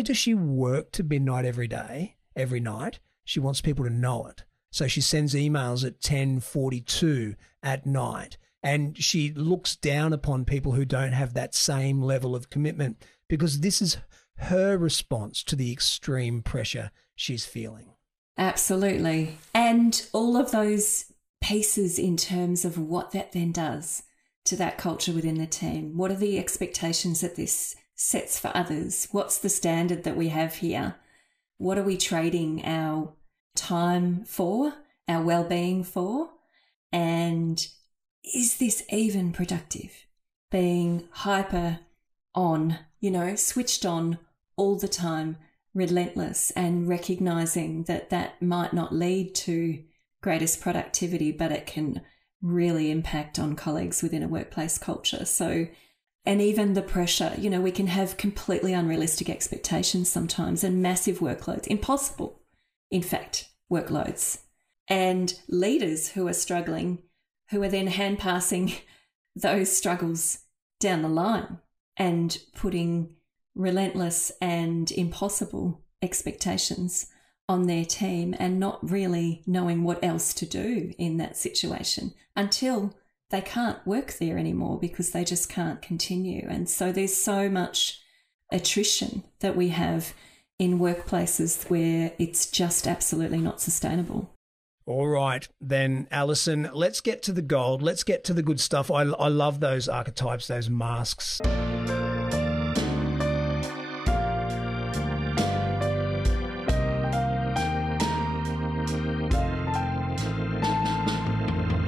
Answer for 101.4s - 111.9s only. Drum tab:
CC |x-----------|------------|------------|------------|
HH |--x-x-x-x-x-|x-x-x-x-x-x-|x-x-x-x-x-x-|x-x-x-------|
SD |------o-----|------o-----|----o-o-----|----o-ooo---|
T2 |------------|------------|------------|---------o--|
FT |------------|------------|------------|----------oo|
BD |o-----------|o---------o-|o-----------|o-----------|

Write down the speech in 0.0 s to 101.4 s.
does she work to midnight every day, every night, she wants people to know it. So she sends emails at 10:42 at night and she looks down upon people who don't have that same level of commitment because this is her response to the extreme pressure she's feeling. Absolutely. And all of those pieces in terms of what that then does to that culture within the team. What are the expectations that this sets for others? What's the standard that we have here? What are we trading our time for, our well-being for? And is this even productive? Being hyper on, you know, switched on all the time relentless and recognizing that that might not lead to greatest productivity, but it can really impact on colleagues within a workplace culture. So, and even the pressure, you know, we can have completely unrealistic expectations sometimes and massive workloads, impossible, in fact, workloads. And leaders who are struggling, who are then hand passing those struggles down the line and putting relentless and impossible expectations on their team and not really knowing what else to do in that situation until they can't work there anymore because they just can't continue. And so there's so much attrition that we have in workplaces where it's just absolutely not sustainable. All right, then, Alison, let's get to the gold. Let's get to the good stuff. I, I love those archetypes, those masks,